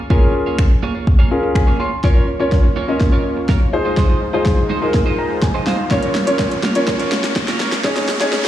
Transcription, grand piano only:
0.10 0.64 C#4 medium
0.10 0.64 F4 medium
0.10 0.64 G#4 medium
0.10 0.64 A#4 medium
1.31 1.71 C#4 medium
1.31 1.71 F4 medium
1.31 1.72 G#4 medium
1.31 1.72 A#4 medium
1.31 1.54 F5 medium
1.56 1.78 G#5 medium
1.80 2.02 C6 medium
2.04 2.24 C#4 medium
2.04 2.24 F4 medium
2.04 2.24 A#4 medium
2.04 2.24 C#5 medium
2.40 2.67 C#4 medium
2.40 2.67 F4 medium
2.40 2.67 A#4 medium
2.40 2.67 C#5 medium
2.88 3.42 C#4 medium
2.88 3.42 F4 medium
2.88 3.42 A#4 medium
2.88 3.42 D#5 medium
3.73 4.21 D#4 medium
3.73 4.22 F4 medium
3.73 4.22 G#4 medium
3.73 4.22 C5 loud
4.33 4.60 D#4 medium
4.33 4.60 F4 medium
4.33 4.61 G#4 medium
4.33 4.61 C5 medium
4.82 5.36 D#4 medium
4.82 5.36 F4 medium
4.82 5.36 G#4 medium
4.82 5.36 A#4 medium
5.18 5.41 A#5 medium
5.43 5.65 G#5 medium
5.67 5.89 F5 medium
5.91 6.11 C#4 medium
5.91 6.11 F4 medium
5.91 6.11 A#4 medium
5.91 6.11 C#5 medium
6.27 6.54 C#4 medium
6.27 6.54 F4 medium
6.27 6.54 A#4 medium
6.27 6.54 C#5 loud
6.75 7.29 C#4 medium
6.75 7.29 F4 medium
6.75 7.29 A#4 medium
6.75 7.29 C#5 medium
7.84 8.04 C#4 medium
7.84 8.05 D#4 medium
7.84 8.05 G#4 medium
7.84 8.05 C#5 medium
8.20 8.47 C#4 medium
8.20 8.47 D#4 medium
8.20 8.48 G#4 medium
8.20 8.48 C#5 loud

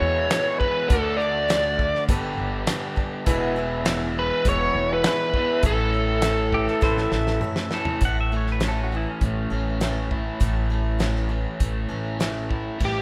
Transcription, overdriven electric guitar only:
0.00 0.88 E2 loud
0.00 0.88 B2 loud
0.00 0.89 E3 medium
0.00 0.89 G#3 loud
0.00 0.89 B3 loud
0.00 0.90 G#4 loud
0.90 2.07 D3 medium
0.90 2.07 A3 medium
0.90 2.08 D4 medium
0.90 2.08 F#4 medium
2.09 3.25 G2 loud
2.09 3.26 D3 loud
2.09 3.26 G3 loud
2.09 3.26 B3 loud
2.09 3.26 D4 loud
2.09 3.27 G4 loud
3.26 5.32 E2 medium
3.26 5.32 B2 loud
3.26 5.36 E3 loud
3.26 5.33 G#3 loud
3.26 5.33 B3 loud
3.26 5.34 E4 loud
5.35 5.64 E2 medium
5.35 5.63 B2 medium
5.35 5.64 E3 medium
5.35 5.63 G#3 medium
5.35 5.63 B3 medium
5.35 5.66 E4 medium
5.64 7.70 A2 medium
5.64 7.70 E3 medium
5.64 7.71 A3 loud
5.64 7.71 C#4 loud
5.64 7.71 E4 loud
7.72 8.01 A2 medium
7.72 8.01 E3 medium
7.72 8.01 A3 medium
7.72 8.00 C#4 medium
7.72 8.00 E4 medium
8.04 10.39 A2 medium
8.33 9.23 A3 medium
8.64 9.52 C#4 medium
8.93 11.30 E3 medium
9.24 9.81 A3 medium
9.52 10.98 C#4 medium
9.82 10.70 A3 medium
10.11 11.61 E4 medium
10.40 11.90 A2 medium
10.71 11.59 A3 medium
11.00 11.88 C#4 medium
11.31 12.78 E3 medium
11.61 12.18 A3 medium
11.89 12.80 C#4 medium
12.19 12.79 A3 medium
12.49 12.80 E4 medium
12.79 13.02 A2 medium
12.79 13.02 E3 medium
12.79 13.02 G3 medium

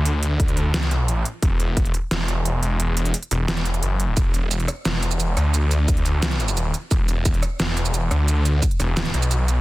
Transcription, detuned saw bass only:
0.00 0.86 D2 medium
0.86 1.08 C2 medium
1.08 1.24 A#1 medium
1.43 1.93 E1 medium
2.11 2.61 E1 medium
2.63 3.13 E1 loud
3.31 3.81 E1 medium
3.83 4.16 F#1 loud
4.85 5.36 E1 medium
5.37 6.73 D2 medium
6.91 7.41 E1 medium
7.60 8.10 E1 medium
8.11 8.61 D2 medium
8.80 9.13 E1 medium
9.14 9.61 B1 loud

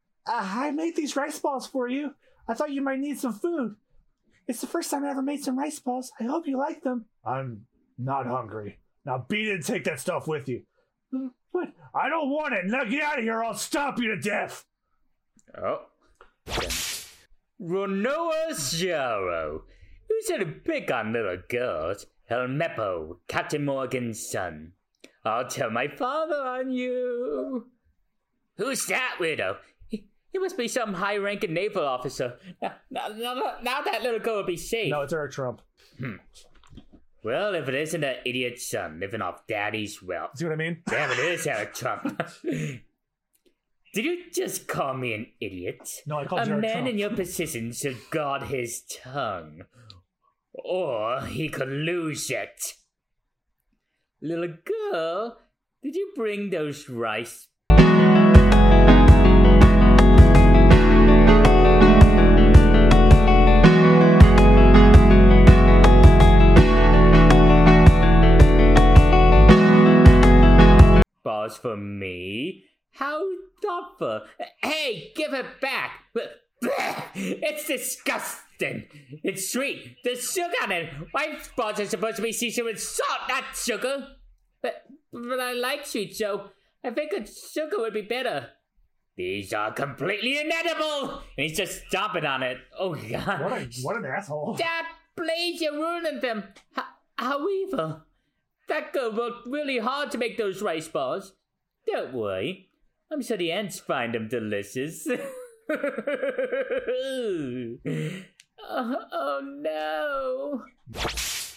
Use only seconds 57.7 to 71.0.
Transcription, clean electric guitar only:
57.70 57.87 A3 medium
57.70 57.87 D4 medium
57.70 58.18 F#4 medium
57.79 59.24 F#3 medium
57.99 58.35 B3 medium
58.15 58.71 E4 medium
58.35 59.44 B3 medium
58.52 58.87 G#4 medium
58.71 59.08 E4 medium
58.88 59.97 G#4 medium
59.08 59.61 E4 medium
59.25 60.71 F#3 medium
59.45 59.81 B3 medium
59.61 60.17 E4 medium
59.81 60.91 B3 medium
59.98 60.34 G#4 medium
60.18 60.54 E4 medium
60.35 60.79 G#4 medium
60.54 61.08 E4 medium
60.71 62.18 E3 medium
60.91 61.27 A3 medium
61.08 61.64 D4 medium
61.28 62.36 A3 medium
61.45 61.81 F#4 medium
61.65 62.00 D4 medium
61.81 62.91 F#4 medium
62.01 62.53 D4 medium
62.18 63.64 E3 medium
62.38 62.73 A3 medium
62.54 63.09 D4 medium
62.74 63.72 A3 medium
62.91 63.27 F#4 medium
63.11 63.46 D4 medium
63.28 64.04 F#4 medium
63.47 63.72 D4 medium
63.64 65.10 F#3 medium
63.84 64.20 B3 medium
64.01 64.57 E4 medium
64.21 65.30 B3 medium
64.38 64.73 G#4 medium
64.57 64.94 E4 medium
64.74 65.83 G#4 medium
64.94 65.47 E4 medium
65.11 66.56 F#3 medium
65.31 65.67 B3 medium
65.47 66.03 E4 medium
65.68 66.76 B3 medium
65.84 66.19 G#4 medium
66.04 66.40 E4 medium
66.20 66.65 G#4 medium
66.40 66.93 E4 medium
66.57 68.02 E3 medium
66.77 67.12 A3 medium
66.93 67.49 D4 medium
67.13 68.22 A3 medium
67.30 67.66 F#4 medium
67.50 67.85 D4 medium
67.67 68.75 F#4 medium
67.86 68.38 D4 medium
68.03 69.49 E3 medium
68.23 68.58 A3 medium
68.39 68.94 D4 medium
68.59 69.57 A3 medium
68.76 69.12 F#4 medium
68.95 69.31 D4 medium
69.13 69.89 F#4 medium
69.32 69.57 D4 medium
69.49 70.96 F#3 medium
69.69 70.06 B3 medium
69.86 70.42 E4 medium
70.06 71.02 B3 medium
70.23 70.58 G#4 medium
70.43 70.79 E4 medium
70.59 71.02 G#4 medium
70.80 71.02 E4 medium
70.96 71.02 F#3 medium

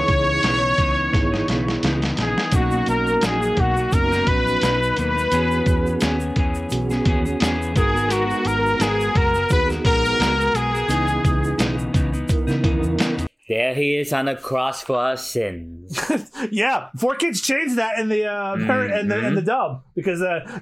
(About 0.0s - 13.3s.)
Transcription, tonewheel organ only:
0.00 0.60 B3 medium
0.00 0.60 D#4 medium
0.00 0.61 E4 medium
0.00 0.61 G#4 medium
1.12 1.99 B3 medium
1.12 1.99 D#4 medium
1.12 2.00 E4 medium
1.12 2.00 G#4 medium
2.52 3.39 A#3 medium
2.52 3.39 C#4 medium
2.52 3.39 D#4 medium
2.52 3.40 F#4 medium
3.92 4.78 B3 medium
3.92 4.79 C#4 medium
3.92 4.79 D#4 medium
3.92 4.80 F#4 medium
5.31 6.18 B3 medium
5.31 6.18 C#4 medium
5.31 6.19 F#4 medium
5.31 6.19 G#4 medium
6.70 7.57 B3 medium
6.70 7.58 C#4 medium
6.70 7.58 F#4 medium
6.70 7.58 G#4 medium
7.76 8.88 B3 medium
7.76 8.89 D#4 medium
7.76 8.89 F#4 medium
7.76 8.89 A#4 medium
9.49 10.36 B3 medium
9.49 10.36 D#4 medium
9.49 10.37 F#4 medium
9.49 10.38 G#4 medium
10.89 11.75 B3 medium
10.89 11.76 D#4 medium
10.89 11.76 E4 medium
10.89 11.77 G#4 medium
12.29 13.15 B3 medium
12.29 13.16 D#4 medium
12.29 13.16 E4 medium
12.29 13.17 A#4 medium

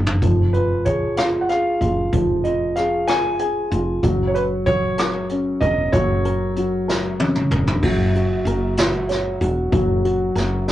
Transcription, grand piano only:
0.53 0.83 B4 medium
0.85 1.15 C#5 medium
1.17 1.23 F5 medium
1.41 1.49 F#5 medium
1.49 2.09 F5 medium
2.44 2.77 D#5 medium
2.76 3.09 F5 medium
3.08 3.38 G#5 loud
3.40 3.99 G#5 medium
4.27 4.34 C#5 medium
4.35 4.42 B4 medium
4.66 5.26 C#5 loud
5.61 5.90 D#5 medium
5.92 7.15 C#5 medium

